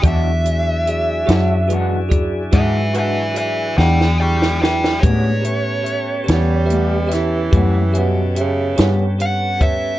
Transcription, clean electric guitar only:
\new Staff \with { instrumentName = "Clean electric guitar" } { \time 12/8 \key a \major \tempo 4. = 48 <e gis d' fis'>8 r4 <gis d' fis'>8 <e gis d' fis'>8 r8 <e gis d' fis'>8 <gis d' fis'>8 r8 <gis d' fis'>8 r4 | <a, g b cis'>8 r4 <g b cis'>8 <a, g b cis'>8 r8 <a, g b cis'>8 <g b cis'>8 r8 <g b cis'>8 r4 | }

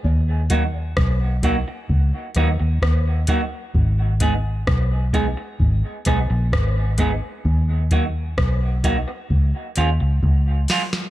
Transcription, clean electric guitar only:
\new Staff \with { instrumentName = "Clean electric guitar" } { \time 4/4 \key ees \minor \tempo 4 = 65 r8 <ges bes ees' ges'>8 r8 <ges bes ees' ges'>8 r8 <ges bes ees' ges'>8 r8 <ges bes ees' ges'>8 | r8 <aes ces' ees' aes'>8 r8 <aes ces' ees' aes'>8 r8 <aes ces' ees' aes'>8 r8 <aes ces' ees' aes'>8 | r8 <ges bes ees' ges'>8 r8 <ges bes ees' ges'>8 r8 <f aes des' f'>8 r8 <f aes des' f'>8 | }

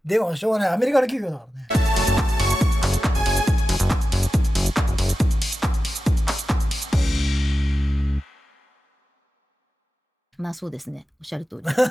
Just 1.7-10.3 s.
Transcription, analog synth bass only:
\new Staff \with { instrumentName = "Analog synth bass" } { \clef bass \time 4/4 \key fis \dorian \tempo 4 = 139 r8 fis,,16 fis,,16 r8 fis,,16 r8. fis,,16 r8 fis,,16 fis,,16 r16 | r8 fis,,16 fis,,16 r8 fis,,16 r8. fis,,16 r8 fis,,16 fis,,16 r16 | r1 | cis,2. r4 |
r1 | }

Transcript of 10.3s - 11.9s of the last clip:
まあそうですね。おっしゃる通り。